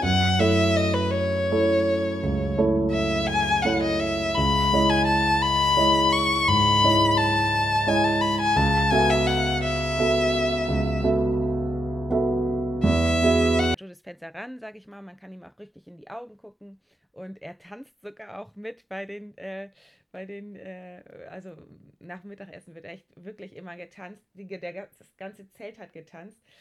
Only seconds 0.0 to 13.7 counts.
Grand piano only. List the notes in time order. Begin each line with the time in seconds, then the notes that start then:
0.03 F#2
0.39 A3 E4 A4 C#5
1.51 A3 E4 A4 C#5
2.23 C#2
2.58 A3 E4 A4 C#5
3.65 A3 E4 A4 C#5
4.37 C#2
4.73 G#3 E4 C#5 D#5
5.77 G#3 E4 C#5 D#5
6.48 G#2
6.84 G#3 E4 C#5 D#5
7.86 G#3 E4 C#5 D#5
8.56 C#2
8.92 B3 F#4 A4 E5
9.99 B3 F#4 A4 E5
10.68 C#2
11.03 B3 F#4 A4 E5
12.10 B3 F#4 A4 E5
12.83 E2
13.22 B3 F#4 G#4 E5